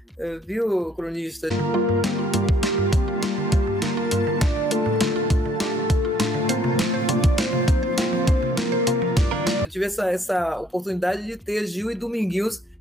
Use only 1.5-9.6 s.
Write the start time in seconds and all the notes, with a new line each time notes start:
Already playing: D3 G3 A#3 F4 A#4
1.59 D3
1.74 G3 A#3 F4
1.89 G2
2.04 D3 G3 A#3 C4 G4 A5, snare, closed hi-hat
2.18 F4
2.33 G2 G3 A#3 F4, closed hi-hat
2.48 D3, kick
2.63 G3 A#3 F4 G4, snare, closed hi-hat
2.78 G2
2.93 D3 G3 A#3 C4, kick, closed hi-hat
3.08 F4
3.22 G3 A#3 F4, snare, closed hi-hat
3.38 D3
3.52 G3 A#3 F4, kick, closed hi-hat
3.67 G2
3.82 D3 G3 A#3 F4 A#4, snare, closed hi-hat
3.97 F4
4.11 G2 G3 A#3 F4, closed hi-hat
4.27 D3
4.41 A2 F3 A3 D4 F4 D5, kick, snare, closed hi-hat
4.56 D3
4.71 A3 D4 F4 A4, closed hi-hat
4.86 A2
5.00 D3 A3 D4 F4, snare, closed hi-hat
5.16 F4
5.30 A2 A3 D4 F4 A4, kick, closed hi-hat
5.46 D3
5.60 A3 D4 F4 G4, snare, closed hi-hat
5.90 D3 A3 D4 F4, kick, closed hi-hat
6.05 F4
6.19 A2 A3 D4 F4, snare, closed hi-hat
6.34 D3
6.49 C3 A#3 C4 F4 A#4 C5, closed hi-hat
6.64 C3
6.79 F3 C5, snare, closed hi-hat
6.94 C5
7.08 C3 A#3 C4 F4 D5, closed hi-hat
7.23 F3, kick, closed hi-hat
7.38 A#3 C4 F4 C5, snare, closed hi-hat
7.53 C3
7.68 F3 A#3 C4 D#4, kick, closed hi-hat
7.83 C5
7.98 A#3 C4 F4 C5, snare, closed hi-hat
8.13 F3
8.27 A#3 C4 D4 C5, kick, closed hi-hat
8.42 C3
8.57 F3 A#3 C4 F4 A#4, snare, closed hi-hat
8.72 C5
8.87 C3 A#3 C4 F4, closed hi-hat
9.02 F3
9.16 G2 G3 A#3 F4 D5, muted clean electric guitar stroke, kick, snare, closed hi-hat, riser
9.31 D3 A#3 D4 F4 A#4
9.46 G3 A#3 D4 F4 A#4 D5, snare, closed hi-hat
9.61 G2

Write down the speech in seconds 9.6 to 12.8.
Tive essa, essa oportunidade de ter Gil e Dominguinhos